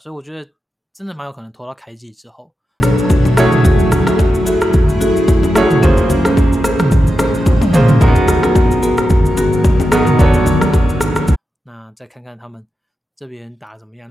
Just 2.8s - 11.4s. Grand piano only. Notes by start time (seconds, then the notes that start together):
Already playing: B3 D4 F#4 A4 C#5
3.37 A3 E4 F#4 G#4 C#5
5.55 A3 E4 F#4 G#4 C#5
5.82 A#3 C#4 F4 G#4 C5
7.73 A#3 C#4 F4 G#4 C5
8.01 A#3 D#4 F#4 G#4 A#4
8.07 B3
9.92 B3 D#4 F#4 G#4 A#4
10.19 B3 D4 F#4 A4 C#5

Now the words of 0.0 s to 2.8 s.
所以我觉得真的蛮有可能拖到开季之后，